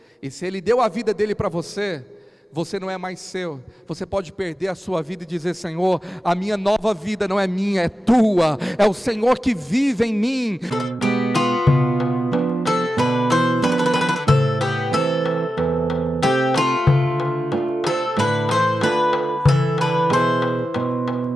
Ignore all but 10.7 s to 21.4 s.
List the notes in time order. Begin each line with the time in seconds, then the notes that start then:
Already playing: B2
10.71 C4 A4
10.80 C4 A4
10.85 darbuka tek
11.01 B2 G#3 B3 G4, darbuka tek
11.18 darbuka tek
11.35 B3 F4, darbuka tek
11.51 darbuka tek
11.67 B2, darbuka dum
12.00 darbuka tek
12.31 F3 B3 D4, darbuka tek
12.49 darbuka tek
12.65 C3 A4, darbuka tek
12.97 B2 D3 B4, darbuka tek
13.30 E3 C5, darbuka tek
13.47 darbuka tek
13.62 D3 F3 B3 D4 B4, darbuka tek
13.69 D3 B4
13.78 D3 B4
13.86 D3 B4
13.93 D3 B4, darbuka tek
14.01 D3 B4
14.08 D3 B4
14.16 D3 B4
14.27 A2 C3 A4, darbuka dum
14.61 B3 G4, darbuka tek
14.91 C3 E3 A3 C4 A4, darbuka tek
15.10 darbuka tek
15.26 darbuka tek
15.57 E2, darbuka tek
15.90 darbuka tek
16.06 darbuka tek
16.22 C3 A3 C4 G4, darbuka tek
16.54 A3 F4, darbuka tek
16.87 D3, darbuka dum
17.20 darbuka tek
17.52 A3 D4 F4, darbuka tek
17.69 darbuka tek
17.84 C3 A4, darbuka tek
18.17 A2 D3 B4, darbuka tek
18.49 C5, darbuka tek
18.53 E3
18.65 darbuka tek
18.81 D3 A3 D4 F4 B4, darbuka tek
19.13 darbuka tek
19.45 E3 A4, darbuka dum
19.78 D3 B4, darbuka tek
19.94 darbuka tek
20.10 B2 E3 E4 G#4 C5, darbuka tek
20.27 darbuka tek
20.42 darbuka tek
20.59 darbuka tek
20.74 B2, darbuka tek
20.91 darbuka tek
21.08 darbuka tek
21.24 darbuka tek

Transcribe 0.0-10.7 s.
E se Ele deu a vida dele para você, você não é mais seu. Você pode perder a sua vida e dizer: Senhor, a minha nova vida não é minha, é tua. É o Senhor que vive em mim.